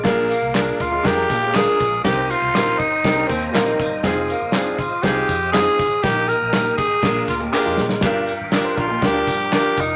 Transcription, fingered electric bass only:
\new Staff \with { instrumentName = "Fingered electric bass" } { \clef bass \time 4/4 \key bes \mixolydian \tempo 4 = 120 bes,,8. c,8. d,8 f,8 bes,4 bes,,8 | c,8. c,16 bes,,8 g,,8 c,8 ees,8 bes,,8 g,,8 | f,,8. g,,8. aes,,8 c,8 f,4 aes,,8 | bes,,8. bes,,8. aes,,8 bes,,8 d,8 r16 f,16 bes,8 |
g,,8. aes,,8. bes,,8 d,8 g,4 f,,8 | }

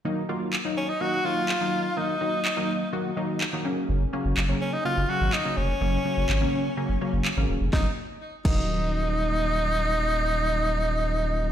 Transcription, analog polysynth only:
\new Staff \with { instrumentName = "Analog polysynth" } { \clef bass \time 4/4 \key ees \minor \tempo 4 = 125 <ees ges bes ees'>8 <ees ges bes f'>8 r16 <ees ges bes ees'>8 r16 <ees ges bes ees'>8 <ees ges bes ees'>8 r16 <ees ges bes ees'>8 r16 | <ees ges bes ees'>8 <ees ges bes ees'>8 r16 <ees ges bes ees'>8 r16 <ees ges bes ges'>8 <ees ges bes ees'>8 r16 <ees ges bes ees'>16 <des ges bes des'>8~ | <des ges bes des'>16 r16 <des ges bes des'>8 r16 <des ges bes des'>8 r16 <des ges bes des'>8 <des ges bes des'>8 r16 <des ges bes des'>8 r16 | <des ges bes des'>8 <des ges bes des'>8 r16 <des ges bes des'>8 r16 <des ges bes des'>8 <des ges bes des'>8 r16 <des ges bes des'>8 r16 |
<ees ges bes ees'>16 r4 r16 <ees ges bes ees'>2~ <ees ges bes ees'>8~ | <ees ges bes ees'>1 | }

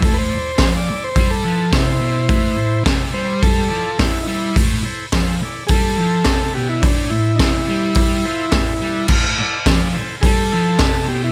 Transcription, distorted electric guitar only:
\new Staff \with { instrumentName = "Distorted electric guitar" } { \clef bass \time 4/4 \key a \minor \tempo 4 = 106 a,8 r8 f8 r8 g8 f8 c8 b,8 | a,8 a,8 c8 g4 f8 a,8 g8 | a,8 r8 f8 r8 g8 f8 c8 b,8 | a,8 a,8 c8 g4 f8 a,8 g8 |
a,8 r8 f8 r8 g8 f8 c8 b,8 | }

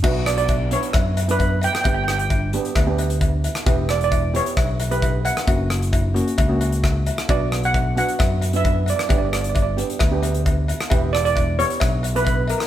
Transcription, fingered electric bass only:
\new Staff \with { instrumentName = "Fingered electric bass" } { \clef bass \time 4/4 \key b \minor \tempo 4 = 132 b,,2 fis,2 | g,,2 d,2 | e,,2 b,,2 | fis,,2 cis,2 |
b,,2 fis,2 | g,,2 d,2 | e,,2 b,,2 | }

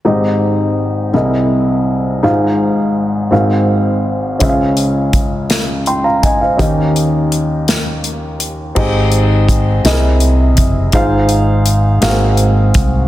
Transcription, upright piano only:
<<
  \new Staff \with { instrumentName = "Upright piano" } { \time 6/8 \key aes \major \tempo 4. = 55 << { r2. | r2. | r2 <g'' c'''>16 <f'' bes''>16 <ees'' aes''>16 <c'' f''>16~ | <c'' f''>16 r2 r8. |
r2. | r2. | } \\ { <c' ees' g' aes' ees''>4. <c' e' gis' bes' dis''>4. | <ees' f' g' aes' c'' f''>4. <c' ges' aes' bes' f''>4. | <des' f' aes' c'' fes'' f''>2. | <des' ees' g' bes' ees''>2. |
<c' ees' g' aes' ees''>4 r8 <c' e' gis' bes' dis''>4 r8 | <ees' f' aes' c'' f''>4 r8 <bes c' ges' aes' bes' f''>4 r8 | } >> }
  \new Staff \with { instrumentName = "Upright piano" } { \clef bass \time 6/8 \key aes \major <aes,, aes,>4. <c, c>4. | <aes,, aes,>4. <aes,, aes,>4. | <des, des>2. | <ees, ees>2. |
aes,4. c4. | aes,4. aes,4. | }
>>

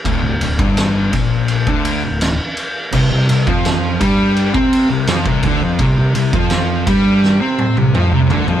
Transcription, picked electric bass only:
\new Staff \with { instrumentName = "Picked electric bass" } { \clef bass \time 4/4 \key c \mixolydian \tempo 4 = 84 d,,16 d,,16 d,,16 g,,8. bes,,8. d,8 d,,8 r8. | c,16 c,16 c,16 f,8. g,8. c8 c,16 f,16 c,16 d,16 f,16 | c,16 c,16 c,16 f,8. g,8. c8 c,16 f,16 c,16 d,16 f,16 | }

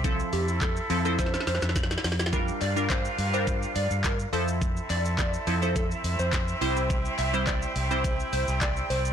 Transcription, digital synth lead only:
\new Staff \with { instrumentName = "Digital synth lead" } { \time 4/4 \key f \major \tempo 4 = 105 r8 g'16 r16 a'16 r8 a'16 c''8 c''16 r4 r16 | r8 d''16 r16 c''16 r8 c''8 r16 d''16 r16 bes'16 r16 c''16 r16 | r8 d''16 r16 d''16 r8 c''16 a'16 r8 c''8 r8. | r8 e''16 r16 d''16 r8 c''8 r16 c''16 r16 d''16 r16 c''16 r16 | }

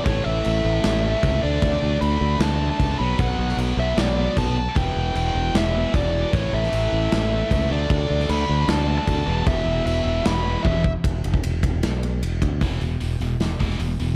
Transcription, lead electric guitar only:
\new Staff \with { instrumentName = "Lead electric guitar" } { \time 4/4 \key d \major \tempo 4 = 153 cis''8 e''2. d''8~ | d''4 b''4 a''8. a''8. b''8 | fis''4 r8 e''8 d''4 a''4 | g''4 g''4 e''4 d''4 |
cis''8 e''2. d''8~ | d''4 b''4 a''8. a''4~ a''16 | e''4 e''4 b''4 e''8. r16 | r1 |
r1 | }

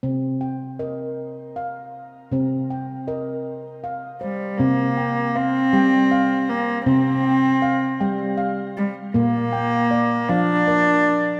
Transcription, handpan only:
<<
  \new Staff \with { instrumentName = "Handpan" } { \time 6/8 \key c \minor \tempo 4. = 53 << { r8 g''8 ees''4. r8 | r8 g''8 ees''4. c''8~ | c''8 g''4 g''4. | r8 g''4 g''4. |
r8 g''4 f''8 bes'4 | } \\ { c'4 bes'4 f''4 | c'4 bes'4 f''4 | c'4 f''4 f''4 | c'4 f''4 f''4 |
bes4 d''4 d''4 | } >> }
  \new Staff \with { instrumentName = "Handpan" } { \clef bass \time 6/8 \key c \minor c2. | c2. | c4. g4. | c4. g4. |
bes,4. f4. | }
>>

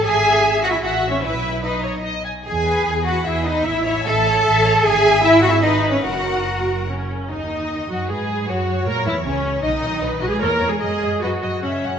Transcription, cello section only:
\new Staff \with { instrumentName = "Cello section" } { \time 3/4 \key e \major \tempo 4 = 150 gis'4~ \tuplet 3/2 { gis'8. fis'16 e'8 fis'4 cis'8 } | e'4 dis'4 r4 | gis'4. fis'8 e'8 dis'8 | e'8 e'8 a'2 |
\key b \major gis'4 \tuplet 3/2 { e'8. fis'16 e'8 dis'4 cis'8 } | fis'2 cis4 | dis4. fis8 gis4 | fis4 ais8 e8 cis4 |
dis4~ \tuplet 3/2 { dis8. fis16 gis8 ais4 gis8 } | gis4 fis4 cis4 | }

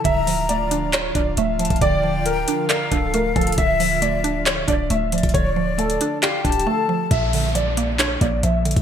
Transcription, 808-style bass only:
\new Staff \with { instrumentName = "808-style bass" } { \clef bass \time 4/4 \key d \minor \tempo 4 = 136 d,,2~ d,,8 d,,8 d,,8. d,,16 | d,,4. r4 d,,4 d,,8 | d,,2~ d,,8 d,,8 d,,8. d,,16 | d,,4. r4 d,,8 r4 |
bes,,2~ bes,,8 bes,,8 bes,,8. bes,,16 | }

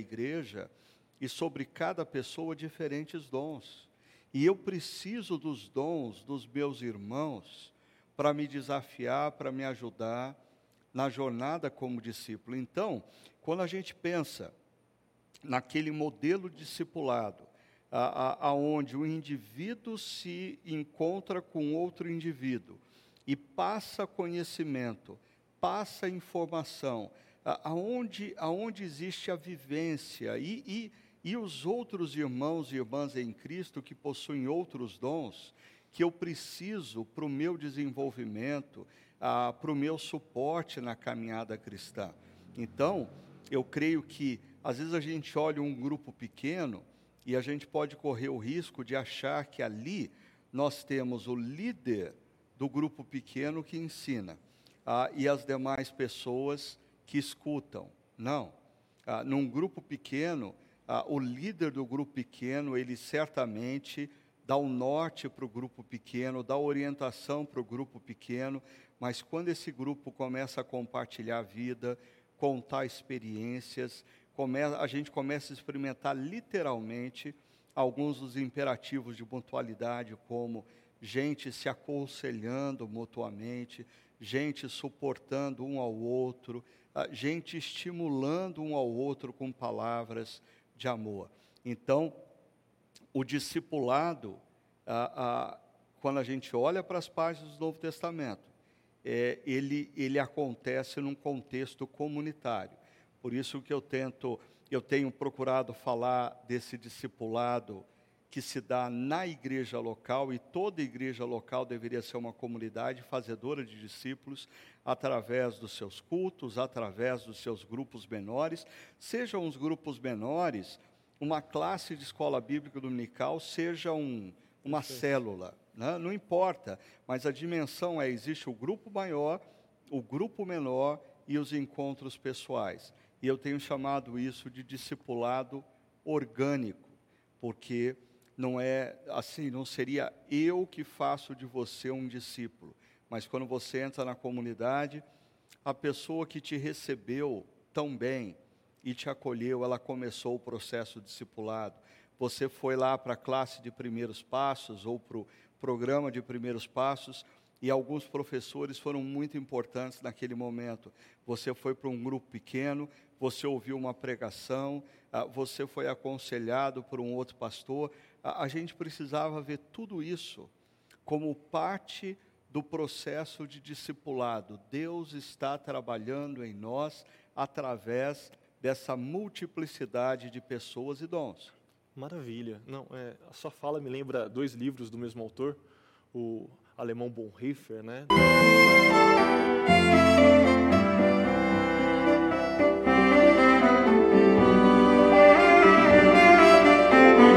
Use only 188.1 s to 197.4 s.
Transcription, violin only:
\new Staff \with { instrumentName = "Violin" } { \time 3/4 \key c \major \tempo 4 = 118 c'''4. a''8 g''8 r8 | f''8 e''8 d''8 c''8 e''8 d''8 | c''4. d''8 e''8 d''8 | c''8 d''8 c''8 b'8 a'8 g'8 |
b'4. d''8 f''8 e''8 | d''8 f''8 e''8 d''8 c''8 b'8 | }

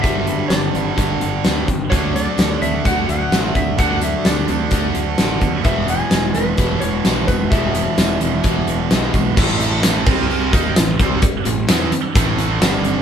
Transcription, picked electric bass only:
\new Staff \with { instrumentName = "Picked electric bass" } { \clef bass \time 4/4 \key d \lydian \tempo 4 = 129 g,,4 g,,8 g,,8 g,,8 g,,8 d,8 g,,8 | d,4 d,8 d,8 d,8 d,8 a,,8 d,8 | d,4 d,8 d,8 d,8 d,8 a,,8 dis,8 | e,,4 e,,8 e,,8 e,,8 e,,8 b,,8 e,,8 |
e,,4 e,,8 e,,8 e,,8 e,,8 b,,8 b,,8 | a,,4. c,4 dis,8 a,,8 c,8 | r8 a,,8 e,8 r8 a,,4 g,,4 | }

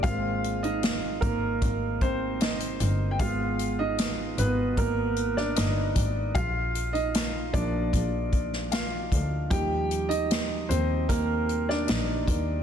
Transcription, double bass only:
\new Staff \with { instrumentName = "Double bass" } { \clef bass \time 4/4 \key aes \lydian \tempo 4 = 76 aes,,4. aes,,8 aes,,4. g,,8 | aes,,4. aes,,8 aes,,4 g,,8 aes,,8 | bes,,4. bes,,8 bes,,4. d,8 | ees,4. ees,8 ees,4 bes,,8 ees,8 | }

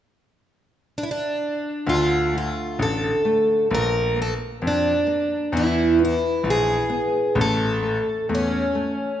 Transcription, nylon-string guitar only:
\new Staff \with { instrumentName = "Nylon-string guitar" } { \time 2/4 \key d \minor \tempo 4 = 65 r2 | d8 a8 d'8 a8 | bes8 bes8 bes8 bes8 | e8 b8 e8 b8 |
a8 a8 a8 a8 | }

